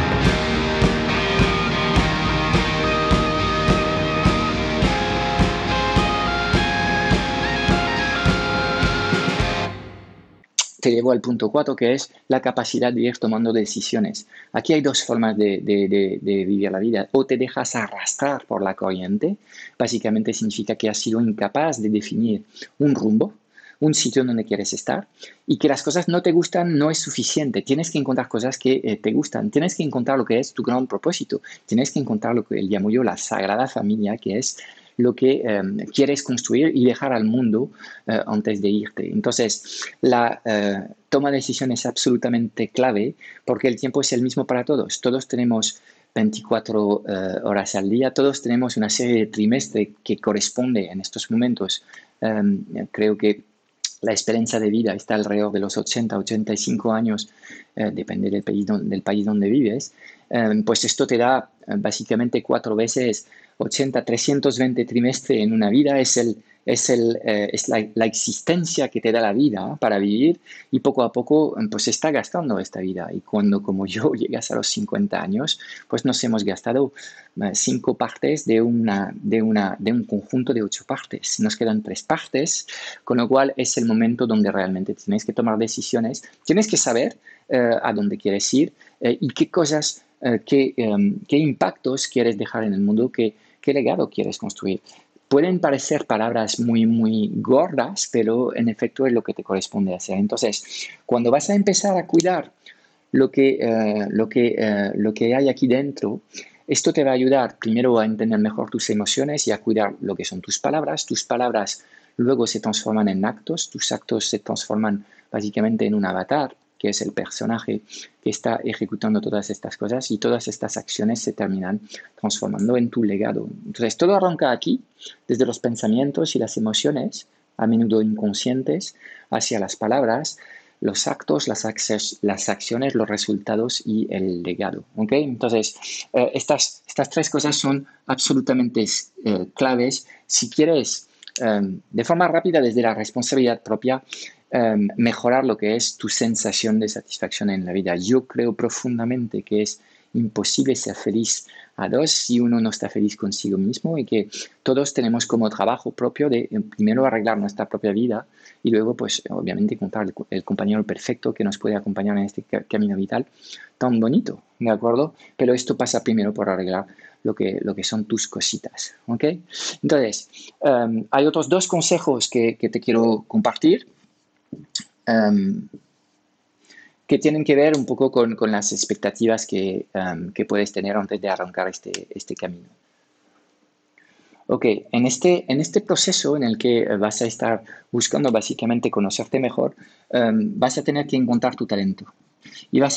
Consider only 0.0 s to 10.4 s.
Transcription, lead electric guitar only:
1.09 C5 F5
1.39 C5 F5
1.72 C5 F5
1.98 A#4 D#5
2.29 A#4 D#5
2.58 A#4 D#5
2.84 D#5
5.72 C5
5.99 D#5
6.28 F5
6.57 G#5
7.43 A#5
7.56 G#5
7.72 F5
7.87 A#5
7.99 G#5
8.16 F5
8.31 F5

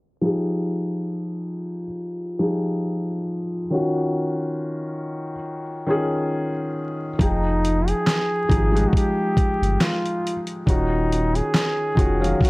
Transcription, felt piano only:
0.21 F3 D#4 G4 G#4
2.39 F3 D#4 G4 G#4
3.70 D#3 C#4 F4
3.74 F#4
5.86 D#3 C#4 F4 G#4
7.19 F3 D#4 G#4 G5
8.49 F3 D#4 G4 G#4
8.72 F3 G#3 D#4 G4
10.66 D#3 C#4 F4 F#4
11.95 D#3 C#4 F4 F#4
12.19 D#3 F#3 C#4 F5

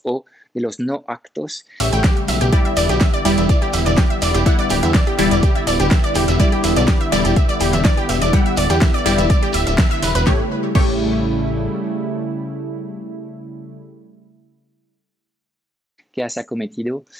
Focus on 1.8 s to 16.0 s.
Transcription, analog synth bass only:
1.80 A1
1.92 A1
2.28 B1
2.41 B1
2.77 E1
2.89 B1
3.25 E1
3.38 E1
3.73 E1
3.86 E1
4.22 E1
4.34 E1
4.70 D1
4.83 E2
5.19 E1
5.31 E1
5.67 D1
5.80 D1
6.15 E1
6.28 E1
6.64 E1
6.76 B1
7.12 E1
7.25 E1
7.61 E1
7.73 E1
8.09 E1
8.22 E1
8.57 D1
8.70 E2
9.06 E1
9.18 E1
9.54 D1
9.67 D1
10.02 E1
10.15 E1
10.27 A1
10.75 A1

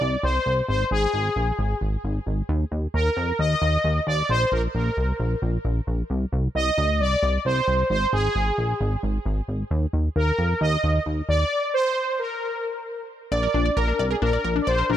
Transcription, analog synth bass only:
0.01 C2
0.23 C2
0.46 C2
0.69 G#1
0.91 G#1
1.14 G#1
1.36 A#1
1.59 G#1
1.81 G#1
2.04 G#1
2.26 G#1
2.49 D#2
2.72 D#2
2.94 D#2
3.17 F2
3.39 D#2
3.62 D#2
3.84 D#2
4.07 D#2
4.29 A#1
4.52 A#1
4.75 A#1
4.97 C2
5.20 A#1
5.42 A#1
5.65 A#1
5.87 A#1
6.10 C2
6.32 C2
6.55 C2
6.78 D2
7.00 C2
7.23 C2
7.45 C2
7.68 C2
7.90 G#1
8.13 G#1
8.35 G#1
8.58 A#1
8.81 G#1
9.03 G#1
9.26 G#1
9.48 G#1
9.71 D#2
9.93 D#2
10.16 D#2
10.38 F2
10.61 D#2
10.84 D#2
11.06 D#2
11.29 D#2
13.32 A#1
13.54 A#1
13.77 A#1
13.99 C2
14.22 A#1
14.44 A#1
14.67 A#1
14.90 A#1

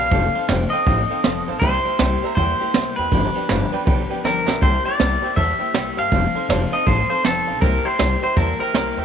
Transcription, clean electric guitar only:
Already playing: F5
0.70 D#5
1.59 C5
2.35 C5
2.96 B4
4.25 A#4
4.62 C5
4.86 D5
5.36 E5
5.99 F5
6.73 D#5
6.87 C5
7.10 C5
7.25 A4
7.61 A#4
7.85 C5
8.23 C5
8.37 A#4
8.60 A#4

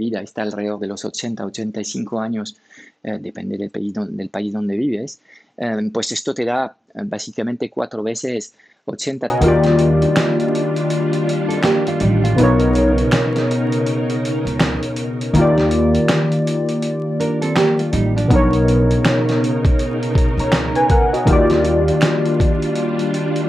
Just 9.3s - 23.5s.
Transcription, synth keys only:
Already playing: A#4 B4 C#5 F#5 G#5 A#5
9.30 F#4 D#5
9.41 D#3 A#3 F4
9.46 G4 D5
12.35 B2 B3 D#4
12.41 A#4 C#5
15.33 D#3 A#3
15.38 F4 G4 D5
18.28 B2 B3 D#4
18.33 A#4 C#5
20.40 C#5 A#5
20.76 B4 G#5
20.91 A#4 F#5
21.13 F#4 D#5
21.25 D#3 A#3 F4
21.31 G4 D5

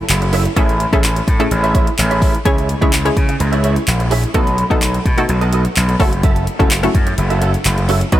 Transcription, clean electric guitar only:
0.22 muted clean electric guitar stroke
0.33 E4 A4 C#5 E5
0.45 muted clean electric guitar stroke
0.56 E4 G#4 C#5 E5
0.80 muted clean electric guitar stroke
0.93 E4 G#4 C#5 E5
1.04 muted clean electric guitar stroke
1.16 muted clean electric guitar stroke
1.40 muted clean electric guitar stroke
1.51 muted clean electric guitar stroke
1.63 E4 G#4 C#5 E5
1.74 E4 G#4 C#5 E5
1.87 muted clean electric guitar stroke
1.98 muted clean electric guitar stroke
2.11 E4 G#4 C#5 E5
2.22 E4 G#4 C#5 E5
2.34 muted clean electric guitar stroke
2.45 E4 G#4 C#5 E5
2.69 muted clean electric guitar stroke
2.81 E4 G#4 C#5 E5
2.92 muted clean electric guitar stroke
3.05 muted clean electric guitar stroke
3.29 muted clean electric guitar stroke
3.40 muted clean electric guitar stroke
3.52 E4 G#4 C#5 E5
3.63 E4 G#4 C#5 E5
3.76 muted clean electric guitar stroke
4.00 muted clean electric guitar stroke
4.11 E4 G#4 C#5 E5
4.23 muted clean electric guitar stroke
4.34 B3 F#4 A4 D#5
4.58 muted clean electric guitar stroke
4.70 B3 F#4 A4 D#5
4.82 muted clean electric guitar stroke
4.94 muted clean electric guitar stroke
5.18 muted clean electric guitar stroke
5.29 muted clean electric guitar stroke
5.41 B3 F#4 A4 D#5
5.52 B3 F#4 A4 D#5
5.65 muted clean electric guitar stroke
5.88 muted clean electric guitar stroke
6.00 C#4 F#4 A4 E5
6.12 muted clean electric guitar stroke
6.23 C#4 F#4 A4 E5
6.47 muted clean electric guitar stroke
6.59 C#4 F#4 A4 E5
6.71 muted clean electric guitar stroke
6.83 muted clean electric guitar stroke
7.07 muted clean electric guitar stroke
7.18 muted clean electric guitar stroke
7.30 C#4 F#4 A4 E5
7.41 C#4 F#4 A4 E5
7.54 muted clean electric guitar stroke
7.77 muted clean electric guitar stroke
7.88 C#4 F#4 A4 E5
8.01 muted clean electric guitar stroke
8.12 D#4 F#4 B4 D#5

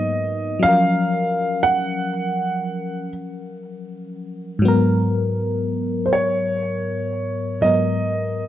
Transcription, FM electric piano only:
Already playing: G#2 F#3 A#3 B3 D#4
0.59 F#3 C#4
0.66 F3 A#4
4.59 G#2 F#3
4.65 B3 A#4
7.61 G#2 F#3 B3
7.66 A#4

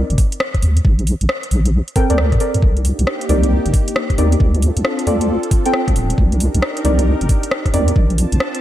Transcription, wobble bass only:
0.10 G1
0.62 D#2
0.85 A#1
1.21 A#1
1.51 A#1
2.10 D2
2.32 A#2
2.55 F2
2.62 C2
2.99 C2
3.29 C2
3.66 G1
4.18 D#2
4.40 D2
4.77 D2
5.07 D2
5.88 D2
5.96 D1
6.18 C2
6.55 C2
6.85 C2
7.21 G1
7.74 D#2
7.96 A#1
8.32 A#1

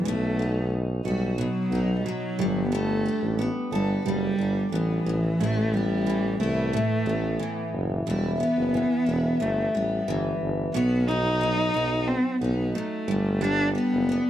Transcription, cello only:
0.06 A3
1.05 G3
1.39 F#3
1.99 G3
2.06 F#3
2.65 B3
2.73 A3
3.72 G3
4.06 G3
4.73 E3
5.40 A3
5.74 G3
6.40 A3
8.08 G3
8.41 B3
9.41 A3
9.76 G3
10.74 B3
11.07 D#4
12.08 C4
12.41 B3
12.74 A3
13.42 D4
13.74 B3

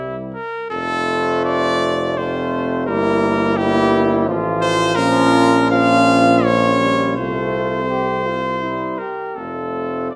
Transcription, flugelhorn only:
Already playing: E4
0.71 F4
2.17 F4
2.87 E4
3.57 E4
4.29 F4
5.00 F4
5.73 F4
6.44 F4
7.19 F4
7.89 G4
8.26 F4
8.61 E4
9.00 G4
9.39 F4

